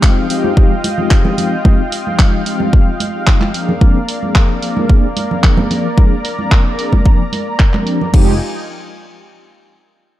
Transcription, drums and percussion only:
0.03 kick, clap
0.30 open hi-hat
0.44 high conga
0.57 kick
0.84 open hi-hat, high conga
0.98 low conga
1.11 kick, clap
1.25 high conga, low conga
1.38 open hi-hat, low conga
1.65 kick, high conga
1.92 open hi-hat
2.07 high conga
2.19 kick, clap
2.46 open hi-hat
2.60 high conga
2.73 kick
3.00 open hi-hat, high conga
3.27 kick, clap
3.41 clap, high conga
3.54 open hi-hat
3.69 low conga
3.81 kick, high conga
4.09 open hi-hat
4.23 high conga
4.35 kick, clap
4.62 open hi-hat
4.77 high conga
4.89 kick
5.16 open hi-hat, high conga
5.31 low conga
5.44 kick, clap
5.57 high conga, low conga
5.71 open hi-hat, low conga
5.98 kick, high conga
6.25 open hi-hat
6.39 high conga
6.52 kick, clap
6.79 open hi-hat
6.93 kick, high conga
7.06 kick
7.32 open hi-hat, high conga
7.60 kick, clap
7.74 clap, high conga
7.87 open hi-hat
8.01 low conga
8.14 kick, crash

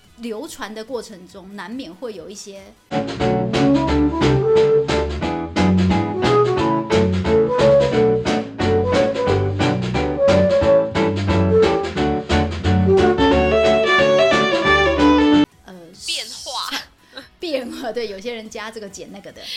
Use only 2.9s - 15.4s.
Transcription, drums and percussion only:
3.07 snare
3.20 brush sweep, kick, snare
3.53 kick, snare, hi-hat pedal
3.74 snare
3.87 brush sweep, kick, snare
4.21 kick, snare, hi-hat pedal
4.55 brush sweep, kick, snare
4.88 kick, snare, hi-hat pedal
5.09 snare
5.22 brush sweep, kick, snare
5.56 kick, snare, hi-hat pedal
5.77 snare
5.90 brush sweep, kick, snare
6.23 kick, snare, hi-hat pedal
6.44 snare
6.57 brush sweep, kick, snare
6.91 kick, snare, hi-hat pedal
7.12 snare
7.24 brush sweep, kick, snare
7.58 kick, snare, hi-hat pedal
7.70 snare
7.79 snare
7.81 snare
7.92 brush sweep, kick, snare
8.26 kick, snare, hi-hat pedal
8.59 brush sweep, kick, snare
8.93 kick, snare, hi-hat pedal
9.14 snare
9.27 brush sweep, kick, snare
9.60 kick, snare, hi-hat pedal
9.82 snare
9.94 brush sweep, kick, snare
10.27 kick, snare, hi-hat pedal
10.49 snare
10.61 brush sweep, kick, snare
10.95 kick, snare, hi-hat pedal
11.16 snare
11.28 brush sweep, kick, snare
11.62 kick, snare, hi-hat pedal
11.83 snare
11.96 brush sweep, kick, snare
12.29 kick, snare, hi-hat pedal
12.51 snare
12.63 brush sweep, kick, snare
12.97 kick, snare, hi-hat pedal
13.18 kick, snare
13.30 brush sweep, snare
13.64 kick, snare, hi-hat pedal
13.85 snare
13.98 brush sweep, kick, snare
14.32 kick, snare, hi-hat pedal
14.53 snare
14.65 brush sweep, kick, snare
14.99 kick, snare, hi-hat pedal
15.20 snare
15.32 brush sweep, kick, snare

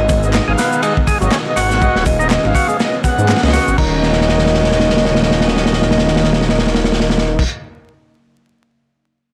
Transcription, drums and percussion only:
0.08 kick, open hi-hat, ride, high conga, shaker
0.23 high bongo, shaker
0.34 snare, clap, ride, shaker
0.48 high conga
0.57 snare, open hi-hat, ride, high bongo, shaker
0.72 shaker
0.82 ride, high bongo, shaker
0.97 kick, high conga
1.07 kick, open hi-hat, ride, shaker
1.21 ride, high bongo, low conga, shaker
1.31 snare, clap, ride, high conga, shaker
1.46 high bongo
1.57 open hi-hat, ride, shaker
1.71 snare, high conga, shaker
1.82 kick, ride, high bongo, shaker
1.95 snare
2.05 kick, open hi-hat, ride, high bongo, high conga, shaker
2.20 shaker
2.31 snare, clap, ride, shaker
2.44 ride, high bongo, high conga
2.55 kick, open hi-hat, ride, shaker
2.69 high bongo, shaker
2.80 snare, ride, shaker
2.94 high conga
3.04 kick, open hi-hat, ride, high bongo, shaker
3.19 low conga, shaker
3.28 snare, clap, ride, high bongo, high conga, shaker
3.36 snare, ride
3.43 snare, ride
3.48 snare, ride
3.53 snare, open hi-hat, ride, shaker
3.67 high bongo, high conga, shaker
3.78 kick, crash
4.03 snare
4.12 snare
4.21 snare
4.29 snare
4.38 snare
4.46 snare
4.54 snare
4.64 snare
4.72 snare
4.80 snare
4.89 snare
4.97 snare
5.05 snare
5.15 snare
5.23 snare
5.31 snare
5.41 snare
5.48 snare
5.57 snare
5.66 snare
5.73 snare
5.82 snare
5.91 snare
5.98 snare
6.07 snare
6.16 snare
6.24 snare
6.33 snare
6.41 snare
6.49 snare
6.59 snare
6.67 snare
6.75 snare
6.84 snare
6.92 snare
7.00 snare
7.10 snare
7.18 snare
7.39 kick, crash

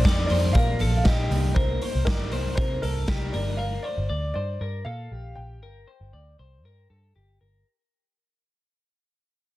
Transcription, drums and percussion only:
0.05 kick, snare, closed hi-hat
0.30 open hi-hat
0.55 kick, closed hi-hat
0.80 open hi-hat
1.05 kick, snare, closed hi-hat
1.31 open hi-hat
1.56 kick, closed hi-hat
1.81 open hi-hat
2.07 kick, snare, closed hi-hat
2.31 open hi-hat
2.57 kick, closed hi-hat
2.83 open hi-hat
3.08 kick, snare, closed hi-hat
3.34 open hi-hat

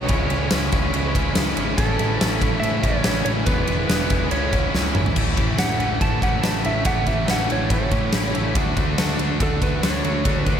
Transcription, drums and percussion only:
0.08 kick, ride
0.30 ride
0.51 snare, ride
0.72 kick, ride
0.94 ride
1.15 kick, ride
1.35 snare, ride
1.57 ride
1.78 kick, ride
1.99 ride
2.21 snare, ride
2.42 kick, ride
2.63 ride
2.83 kick, ride
3.04 snare, ride
3.26 ride
3.46 kick, ride
3.67 ride
3.89 snare, ride
4.10 kick, ride
4.31 ride
4.53 kick, ride
4.75 snare
4.95 mid tom
5.06 floor tom
5.16 kick, crash
5.37 kick, ride
5.58 snare, ride
5.80 ride
6.01 kick, ride
6.22 kick, ride
6.43 snare, ride
6.64 ride
6.85 kick, ride
7.07 kick, ride
7.28 snare, ride
7.50 ride
7.70 kick, ride
7.91 kick, ride
8.12 snare, ride
8.35 ride
8.55 kick, ride
8.77 kick, ride
8.98 snare, ride
9.19 ride
9.40 kick, ride
9.62 kick, ride
9.83 snare, ride
10.04 ride
10.25 kick, ride
10.46 kick, ride

